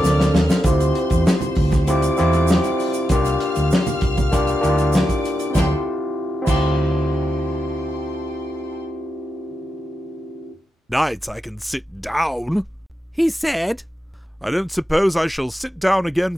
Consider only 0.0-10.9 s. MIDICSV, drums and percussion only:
0, 0, Header, 1, 2, 480
1, 0, Start_track
1, 0, Key_signature, -1, "minor"
1, 0, Tempo, 612245
1, 510, Time_signature, 4, 2, 24, 8
1, 8541, End_track
2, 0, Start_track
2, 0, Title_t, "Drums"
2, 34, Note_on_c, 9, 82, 77
2, 36, Note_on_c, 9, 38, 57
2, 112, Note_off_c, 9, 82, 0
2, 115, Note_off_c, 9, 38, 0
2, 141, Note_on_c, 9, 62, 31
2, 141, Note_on_c, 9, 63, 65
2, 154, Note_on_c, 9, 38, 69
2, 170, Note_on_c, 9, 82, 52
2, 219, Note_off_c, 9, 62, 0
2, 219, Note_off_c, 9, 63, 0
2, 233, Note_off_c, 9, 38, 0
2, 248, Note_off_c, 9, 82, 0
2, 265, Note_on_c, 9, 64, 67
2, 272, Note_on_c, 9, 38, 96
2, 277, Note_on_c, 9, 82, 47
2, 343, Note_off_c, 9, 64, 0
2, 350, Note_off_c, 9, 38, 0
2, 356, Note_off_c, 9, 82, 0
2, 389, Note_on_c, 9, 82, 53
2, 391, Note_on_c, 9, 38, 91
2, 467, Note_off_c, 9, 82, 0
2, 469, Note_off_c, 9, 38, 0
2, 500, Note_on_c, 9, 42, 92
2, 505, Note_on_c, 9, 36, 107
2, 509, Note_on_c, 9, 62, 36
2, 511, Note_on_c, 9, 82, 79
2, 579, Note_off_c, 9, 42, 0
2, 584, Note_off_c, 9, 36, 0
2, 587, Note_off_c, 9, 62, 0
2, 589, Note_off_c, 9, 82, 0
2, 630, Note_on_c, 9, 82, 46
2, 631, Note_on_c, 9, 42, 54
2, 708, Note_off_c, 9, 82, 0
2, 709, Note_off_c, 9, 42, 0
2, 747, Note_on_c, 9, 42, 78
2, 826, Note_off_c, 9, 42, 0
2, 862, Note_on_c, 9, 42, 50
2, 868, Note_on_c, 9, 63, 61
2, 869, Note_on_c, 9, 36, 85
2, 873, Note_on_c, 9, 82, 52
2, 941, Note_off_c, 9, 42, 0
2, 946, Note_off_c, 9, 63, 0
2, 947, Note_off_c, 9, 36, 0
2, 951, Note_off_c, 9, 82, 0
2, 994, Note_on_c, 9, 82, 76
2, 996, Note_on_c, 9, 38, 107
2, 1072, Note_off_c, 9, 82, 0
2, 1074, Note_off_c, 9, 38, 0
2, 1103, Note_on_c, 9, 63, 88
2, 1103, Note_on_c, 9, 64, 88
2, 1110, Note_on_c, 9, 82, 47
2, 1111, Note_on_c, 9, 42, 49
2, 1181, Note_off_c, 9, 63, 0
2, 1181, Note_off_c, 9, 64, 0
2, 1188, Note_off_c, 9, 82, 0
2, 1190, Note_off_c, 9, 42, 0
2, 1218, Note_on_c, 9, 46, 55
2, 1228, Note_on_c, 9, 36, 84
2, 1296, Note_off_c, 9, 46, 0
2, 1306, Note_off_c, 9, 36, 0
2, 1343, Note_on_c, 9, 64, 76
2, 1348, Note_on_c, 9, 42, 53
2, 1349, Note_on_c, 9, 82, 47
2, 1353, Note_on_c, 9, 36, 93
2, 1356, Note_on_c, 9, 38, 33
2, 1422, Note_off_c, 9, 64, 0
2, 1427, Note_off_c, 9, 42, 0
2, 1428, Note_off_c, 9, 82, 0
2, 1431, Note_off_c, 9, 36, 0
2, 1434, Note_off_c, 9, 38, 0
2, 1469, Note_on_c, 9, 82, 73
2, 1470, Note_on_c, 9, 42, 79
2, 1472, Note_on_c, 9, 62, 31
2, 1472, Note_on_c, 9, 63, 67
2, 1548, Note_off_c, 9, 82, 0
2, 1549, Note_off_c, 9, 42, 0
2, 1551, Note_off_c, 9, 62, 0
2, 1551, Note_off_c, 9, 63, 0
2, 1581, Note_on_c, 9, 62, 28
2, 1586, Note_on_c, 9, 42, 56
2, 1589, Note_on_c, 9, 82, 55
2, 1659, Note_off_c, 9, 62, 0
2, 1664, Note_off_c, 9, 42, 0
2, 1668, Note_off_c, 9, 82, 0
2, 1702, Note_on_c, 9, 82, 57
2, 1711, Note_on_c, 9, 63, 69
2, 1719, Note_on_c, 9, 42, 64
2, 1780, Note_off_c, 9, 82, 0
2, 1790, Note_off_c, 9, 63, 0
2, 1797, Note_off_c, 9, 42, 0
2, 1825, Note_on_c, 9, 82, 45
2, 1830, Note_on_c, 9, 42, 57
2, 1832, Note_on_c, 9, 63, 55
2, 1903, Note_off_c, 9, 82, 0
2, 1908, Note_off_c, 9, 42, 0
2, 1911, Note_off_c, 9, 63, 0
2, 1939, Note_on_c, 9, 82, 77
2, 1964, Note_on_c, 9, 38, 113
2, 2018, Note_off_c, 9, 82, 0
2, 2042, Note_off_c, 9, 38, 0
2, 2067, Note_on_c, 9, 82, 44
2, 2070, Note_on_c, 9, 42, 46
2, 2070, Note_on_c, 9, 63, 65
2, 2146, Note_off_c, 9, 82, 0
2, 2148, Note_off_c, 9, 42, 0
2, 2148, Note_off_c, 9, 63, 0
2, 2191, Note_on_c, 9, 82, 42
2, 2195, Note_on_c, 9, 46, 57
2, 2270, Note_off_c, 9, 82, 0
2, 2273, Note_off_c, 9, 46, 0
2, 2302, Note_on_c, 9, 82, 54
2, 2309, Note_on_c, 9, 42, 45
2, 2380, Note_off_c, 9, 82, 0
2, 2387, Note_off_c, 9, 42, 0
2, 2424, Note_on_c, 9, 42, 89
2, 2429, Note_on_c, 9, 36, 111
2, 2429, Note_on_c, 9, 82, 77
2, 2434, Note_on_c, 9, 62, 35
2, 2503, Note_off_c, 9, 42, 0
2, 2507, Note_off_c, 9, 36, 0
2, 2507, Note_off_c, 9, 82, 0
2, 2513, Note_off_c, 9, 62, 0
2, 2547, Note_on_c, 9, 82, 48
2, 2556, Note_on_c, 9, 42, 51
2, 2626, Note_off_c, 9, 82, 0
2, 2635, Note_off_c, 9, 42, 0
2, 2669, Note_on_c, 9, 42, 79
2, 2747, Note_off_c, 9, 42, 0
2, 2786, Note_on_c, 9, 82, 49
2, 2790, Note_on_c, 9, 42, 47
2, 2794, Note_on_c, 9, 63, 66
2, 2865, Note_off_c, 9, 82, 0
2, 2868, Note_off_c, 9, 42, 0
2, 2873, Note_off_c, 9, 63, 0
2, 2909, Note_on_c, 9, 82, 74
2, 2917, Note_on_c, 9, 62, 30
2, 2923, Note_on_c, 9, 38, 95
2, 2987, Note_off_c, 9, 82, 0
2, 2995, Note_off_c, 9, 62, 0
2, 3001, Note_off_c, 9, 38, 0
2, 3031, Note_on_c, 9, 62, 39
2, 3031, Note_on_c, 9, 63, 87
2, 3031, Note_on_c, 9, 64, 93
2, 3031, Note_on_c, 9, 82, 49
2, 3032, Note_on_c, 9, 42, 50
2, 3109, Note_off_c, 9, 82, 0
2, 3110, Note_off_c, 9, 42, 0
2, 3110, Note_off_c, 9, 62, 0
2, 3110, Note_off_c, 9, 63, 0
2, 3110, Note_off_c, 9, 64, 0
2, 3144, Note_on_c, 9, 42, 78
2, 3151, Note_on_c, 9, 36, 86
2, 3223, Note_off_c, 9, 42, 0
2, 3230, Note_off_c, 9, 36, 0
2, 3271, Note_on_c, 9, 64, 65
2, 3272, Note_on_c, 9, 42, 52
2, 3273, Note_on_c, 9, 82, 47
2, 3275, Note_on_c, 9, 36, 94
2, 3349, Note_off_c, 9, 64, 0
2, 3350, Note_off_c, 9, 42, 0
2, 3351, Note_off_c, 9, 82, 0
2, 3354, Note_off_c, 9, 36, 0
2, 3391, Note_on_c, 9, 82, 71
2, 3393, Note_on_c, 9, 36, 83
2, 3393, Note_on_c, 9, 42, 82
2, 3396, Note_on_c, 9, 63, 60
2, 3469, Note_off_c, 9, 82, 0
2, 3472, Note_off_c, 9, 36, 0
2, 3472, Note_off_c, 9, 42, 0
2, 3475, Note_off_c, 9, 63, 0
2, 3506, Note_on_c, 9, 42, 55
2, 3511, Note_on_c, 9, 82, 49
2, 3585, Note_off_c, 9, 42, 0
2, 3590, Note_off_c, 9, 82, 0
2, 3632, Note_on_c, 9, 82, 57
2, 3633, Note_on_c, 9, 63, 64
2, 3640, Note_on_c, 9, 42, 58
2, 3710, Note_off_c, 9, 82, 0
2, 3711, Note_off_c, 9, 63, 0
2, 3718, Note_off_c, 9, 42, 0
2, 3747, Note_on_c, 9, 82, 50
2, 3749, Note_on_c, 9, 42, 53
2, 3751, Note_on_c, 9, 63, 58
2, 3826, Note_off_c, 9, 82, 0
2, 3828, Note_off_c, 9, 42, 0
2, 3830, Note_off_c, 9, 63, 0
2, 3862, Note_on_c, 9, 82, 69
2, 3882, Note_on_c, 9, 38, 110
2, 3940, Note_off_c, 9, 82, 0
2, 3961, Note_off_c, 9, 38, 0
2, 3991, Note_on_c, 9, 36, 69
2, 3993, Note_on_c, 9, 62, 31
2, 3993, Note_on_c, 9, 63, 60
2, 3995, Note_on_c, 9, 42, 47
2, 3995, Note_on_c, 9, 82, 41
2, 4069, Note_off_c, 9, 36, 0
2, 4072, Note_off_c, 9, 62, 0
2, 4072, Note_off_c, 9, 63, 0
2, 4073, Note_off_c, 9, 42, 0
2, 4073, Note_off_c, 9, 82, 0
2, 4114, Note_on_c, 9, 82, 42
2, 4119, Note_on_c, 9, 42, 70
2, 4193, Note_off_c, 9, 82, 0
2, 4197, Note_off_c, 9, 42, 0
2, 4229, Note_on_c, 9, 82, 54
2, 4230, Note_on_c, 9, 42, 47
2, 4308, Note_off_c, 9, 82, 0
2, 4309, Note_off_c, 9, 42, 0
2, 4350, Note_on_c, 9, 82, 78
2, 4351, Note_on_c, 9, 63, 75
2, 4353, Note_on_c, 9, 36, 105
2, 4359, Note_on_c, 9, 38, 89
2, 4428, Note_off_c, 9, 82, 0
2, 4429, Note_off_c, 9, 63, 0
2, 4431, Note_off_c, 9, 36, 0
2, 4438, Note_off_c, 9, 38, 0
2, 5071, Note_on_c, 9, 63, 89
2, 5071, Note_on_c, 9, 82, 79
2, 5075, Note_on_c, 9, 36, 105
2, 5075, Note_on_c, 9, 49, 80
2, 5149, Note_off_c, 9, 63, 0
2, 5149, Note_off_c, 9, 82, 0
2, 5153, Note_off_c, 9, 49, 0
2, 5154, Note_off_c, 9, 36, 0
2, 8541, End_track
0, 0, End_of_file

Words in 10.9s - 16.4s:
nights I can sit down? He said. I don't suppose I shall sit down again